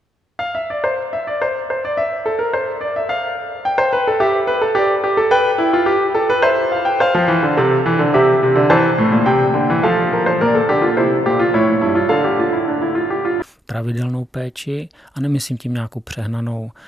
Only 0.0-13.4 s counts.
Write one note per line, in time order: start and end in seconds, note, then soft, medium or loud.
0.39 0.54 F5 medium
0.55 0.69 E5 medium
0.70 0.84 D5 medium
0.84 1.01 C5 medium
1.13 1.26 E5 medium
1.27 1.40 D5 medium
1.42 1.58 C5 medium
1.70 1.83 C5 medium
1.85 1.97 D5 medium
1.97 2.14 E5 medium
2.26 2.39 A4 medium
2.39 2.52 A#4 medium
2.53 2.71 C5 medium
2.81 2.94 D5 medium
2.96 3.09 E5 medium
3.09 3.63 F5 medium
3.65 4.19 G5 medium
3.78 3.92 C5 medium
3.93 4.06 B4 medium
4.07 4.21 A4 medium
4.20 4.38 G4 medium
4.20 4.75 E5 medium
4.47 4.62 B4 medium
4.61 4.76 A4 medium
4.75 4.93 G4 medium
4.75 5.30 D5 medium
5.04 5.18 G4 medium
5.17 5.32 A4 medium
5.31 5.49 B4 loud
5.31 6.41 G5 medium
5.58 5.73 E4 medium
5.73 5.88 F4 medium
5.86 6.04 G4 medium
6.15 6.29 A4 medium
6.30 6.44 B4 medium
6.42 6.99 C5 medium
6.42 6.61 E5 medium
6.72 6.86 F5 medium
6.85 7.00 G5 medium
7.00 7.56 C5 medium
7.00 8.11 F5 medium
7.15 7.29 F3 medium
7.28 7.43 E3 medium
7.43 7.57 D3 medium
7.57 7.75 C3 medium
7.57 8.13 A4 medium
7.86 8.00 E3 medium
7.99 8.14 D3 medium
8.14 8.32 C3 medium
8.14 8.69 G4 medium
8.14 8.69 E5 medium
8.43 8.57 C3 medium
8.56 8.70 D3 medium
8.70 8.88 E3 loud
8.70 9.80 C5 medium
8.70 9.26 A5 medium
8.98 9.13 A2 medium
9.12 9.27 A#2 medium
9.26 9.44 C3 medium
9.26 9.82 G5 medium
9.54 9.69 D3 medium
9.70 9.84 E3 medium
9.83 10.39 F3 medium
9.83 10.02 A4 medium
9.83 10.39 F5 medium
10.13 10.26 A#4 medium
10.26 10.40 C5 medium
10.41 10.59 A#2 medium
10.41 10.55 A#4 medium
10.41 10.96 D5 medium
10.55 10.69 A4 medium
10.69 10.87 D3 medium
10.69 10.83 G4 medium
10.82 10.96 F4 medium
10.97 11.14 C3 medium
10.97 11.15 E4 medium
10.97 11.52 C5 medium
11.26 11.43 A#2 medium
11.26 11.40 G4 medium
11.39 11.54 F4 medium
11.54 11.72 A2 medium
11.54 11.72 E4 medium
11.54 12.10 C#5 medium
11.81 12.00 G2 medium
11.81 11.96 E4 medium
11.95 12.10 F4 medium
12.09 13.42 D3 medium
12.09 12.24 A4 medium
12.09 13.42 F5 medium
12.24 12.39 G4 medium
12.39 12.54 F4 medium
12.52 12.67 E4 medium
12.68 12.82 D4 medium
12.81 12.96 E4 medium
12.95 13.10 F4 medium
13.10 13.25 G4 medium
13.25 13.39 F4 medium